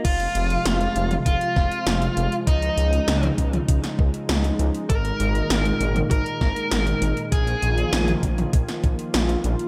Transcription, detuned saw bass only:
\new Staff \with { instrumentName = "Detuned saw bass" } { \clef bass \time 4/4 \key f \minor \tempo 4 = 99 f,,8 f,,8 f,,8 f,,8 f,,8 f,,8 f,,8 f,,8 | des,8 des,8 des,8 des,8 des,8 des,8 des,8 des,8 | aes,,8 aes,,8 aes,,8 aes,,8 aes,,8 aes,,8 aes,,8 aes,,8 | bes,,8 bes,,8 bes,,8 bes,,8 bes,,8 bes,,8 bes,,8 bes,,8 | }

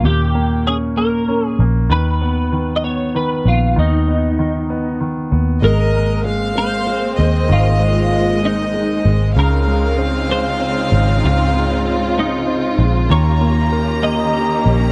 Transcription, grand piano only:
\new Staff \with { instrumentName = "Grand piano" } { \clef bass \time 6/8 \key aes \major \tempo 4. = 64 <bes, bes des'>8 bes8 des'8 bes8 des'8 bes8 | dis8 b8 dis8 b8 dis8 b8 | dis8 b8 dis8 b8 dis8 b8 | aes8 aes8 aes8 aes8 aes8 aes8 |
ees8 aes8 aes8 aes8 aes8 aes8 | des8 aes8 c'8 aes8 c'8 aes8 | aes,8 aes8 c'8 aes8 c'8 aes8 | ees8 bes8 bes'8 bes8 g'8 bes8 | }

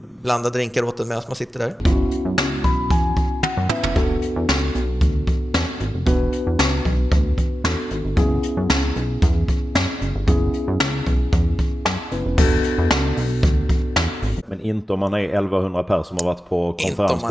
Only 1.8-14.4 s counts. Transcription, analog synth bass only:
\new Staff \with { instrumentName = "Analog synth bass" } { \clef bass \time 4/4 \key e \mixolydian \tempo 4 = 114 fis,,8 r16 fis,16 cis,8 b,,8 e,8 r8. fis,16 r16 f,,16 | e,,8 r16 e,16 cis,8 b,,8 d,8 r8 e,16 r16 gis,,16 f,,16 | e,,8 r16 e,16 cis,8 b,,8 d,8 r8 e,16 r16 gis,,16 g,,16 | fis,,8 r16 fis,16 cis,8 b,,8 e,8 r8 fis,16 r16 fis,,16 g,,16 |
fis,,8 r16 fis,16 cis,8 b,,8 e,8 r8 fis,16 r16 fis,,16 f,,16 | e,,8 r16 e,16 cis,8 b,,8 d,8 r8 e,16 r16 gis,,16 f,,16 | }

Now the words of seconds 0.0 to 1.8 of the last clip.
blandar drinkar åt en medan man sitter där.